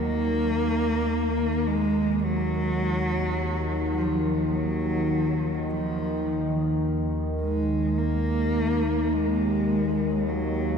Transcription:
Already playing: D#2 D#3 A#3
1.67 G#3
2.24 F#3
3.98 F3
4.55 F#3
5.71 F3
7.42 G#3
7.99 A#3
9.14 G#3
10.29 F#3

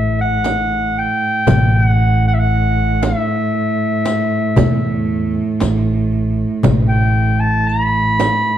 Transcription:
Already playing: A1 A2 E5
0.19 F#5, darbuka ka
0.44 riq, darbuka tek, frame drum
0.96 G5, darbuka ka
1.47 A1 A2, riq, darbuka dum, frame drum
1.75 F#5
2.28 F#5
2.34 E5
2.39 F#5
2.51 darbuka ka
3.03 E5, riq, darbuka tek, frame drum
3.55 darbuka ka
4.05 riq, darbuka tek, frame drum
4.56 E2, riq, darbuka dum, frame drum
5.35 darbuka ka
5.60 A1, riq, darbuka tek, frame drum
6.13 darbuka ka
6.63 A1, riq, darbuka dum, frame drum
6.89 G5
7.40 A5
7.67 B5, riq, darbuka ka
8.20 riq, darbuka tek, frame drum

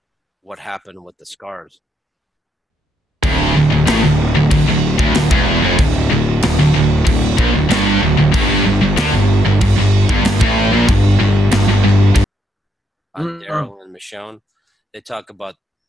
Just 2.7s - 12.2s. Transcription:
3.23 D1 D2, kick, crash
3.55 D1 D2
3.70 D1 D2
3.87 A1 A2, snare, crash
4.02 D1 D2
4.35 D1 D2
4.50 D1 D2, kick, crash
4.68 D1 D2
4.99 D1 D2, kick
5.15 D1 D2, snare, crash
5.31 E1 E2, kick
5.62 F1 F2
5.78 D1 D2, kick, crash
6.10 D1 D2
6.42 D1 D2, snare, crash
6.58 D1 D2
6.74 D1 D2
7.05 D1 D2, kick, crash
7.37 A#1 A#2, kick
7.53 D1 D2
7.69 G1 G2, snare, crash
8.02 D1 D2
8.17 D1 D2
8.32 G1 G2, kick, crash
8.64 G1 G2
8.81 G1 G2
8.96 D2 D3, snare, crash
9.12 G1 G2
9.44 G1 G2
9.61 G1 G2, kick, crash
9.75 G1 G2
10.09 G1 G2, kick
10.24 G1 G2, snare, crash
10.41 A1 A2, kick
10.72 A#1 A#2
10.88 G1 G2, kick, crash
11.20 G1 G2
11.51 G1 G2, snare, crash
11.67 G1 G2
11.84 G1 G2
12.15 G1 G2, kick, crash

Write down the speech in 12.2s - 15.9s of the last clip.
on Mm, Daryl and Michonne. They talk about